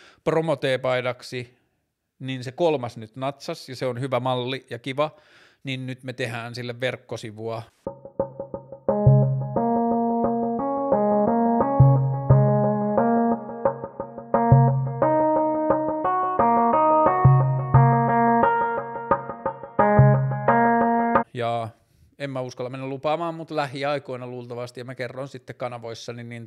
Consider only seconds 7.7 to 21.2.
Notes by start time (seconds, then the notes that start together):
7.87 darbuka tek
8.05 darbuka tek
8.20 darbuka tek
8.40 darbuka tek
8.54 darbuka tek
8.72 darbuka tek
8.89 G#3, darbuka tek
9.06 darbuka tek, darbuka dum
9.22 darbuka tek
9.41 darbuka tek
9.56 A#3, darbuka tek
9.76 darbuka tek
9.91 darbuka tek
10.10 darbuka tek
10.24 darbuka tek
10.43 darbuka tek
10.59 C#4, darbuka tek
10.77 darbuka tek
10.92 G#3, darbuka tek
11.12 darbuka tek
11.27 A#3, darbuka tek
11.46 darbuka tek
11.60 C#4, darbuka tek
11.80 darbuka tek, darbuka dum
11.96 darbuka tek
12.14 darbuka tek
12.30 G#3, darbuka tek, darbuka dum
12.48 darbuka tek
12.64 darbuka tek
12.81 darbuka tek
12.97 A#3, darbuka tek
13.17 darbuka tek
13.32 darbuka tek
13.49 darbuka tek
13.65 darbuka tek
13.84 darbuka tek
14.00 darbuka tek
14.18 darbuka tek
14.34 A#3, darbuka tek
14.52 darbuka tek, darbuka dum
14.68 darbuka tek
14.87 darbuka tek
15.02 D#4, darbuka tek
15.20 darbuka tek
15.36 darbuka tek
15.54 darbuka tek
15.70 darbuka tek
15.88 darbuka tek
16.04 F#4, darbuka tek
16.23 darbuka tek
16.39 A#3, darbuka tek
16.57 darbuka tek
16.73 D#4, darbuka tek
16.90 darbuka tek
17.06 F#4, darbuka tek
17.25 darbuka tek, darbuka dum
17.40 darbuka tek
17.59 darbuka tek
17.74 A#3, darbuka tek, darbuka dum
17.92 darbuka tek
18.08 A#3, darbuka tek
18.27 darbuka tek
18.43 A#4, darbuka tek
18.61 darbuka tek
18.77 darbuka tek
18.95 darbuka tek
19.11 darbuka tek
19.29 darbuka tek
19.46 darbuka tek
19.63 darbuka tek
19.79 G#3, darbuka tek
19.97 darbuka tek, darbuka dum
20.14 darbuka tek
20.31 darbuka tek
20.48 A#3, darbuka tek
20.65 darbuka tek
20.81 darbuka tek
20.99 darbuka tek
21.15 darbuka tek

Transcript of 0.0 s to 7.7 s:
promoteepaidaksi, niin se kolmas nyt natsas ja se on hyvä malli ja kiva, niin nyt me tehdään sille verkkosivua.